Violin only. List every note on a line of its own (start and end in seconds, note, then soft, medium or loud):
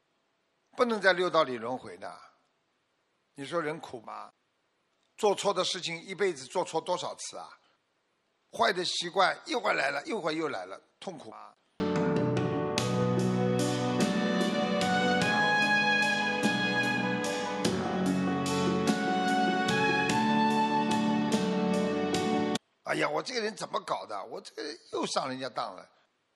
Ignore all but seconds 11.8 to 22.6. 11.80 11.96 D5 loud
14.01 14.83 D5 medium
14.82 15.22 F#5 loud
15.22 16.40 G#5 loud
16.44 17.31 G#5 loud
18.87 19.72 F#5 medium
19.70 20.11 G#5 loud
20.11 21.29 A5 loud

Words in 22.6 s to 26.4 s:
哎呀，我这个人怎么搞的？我这个又上人家当了。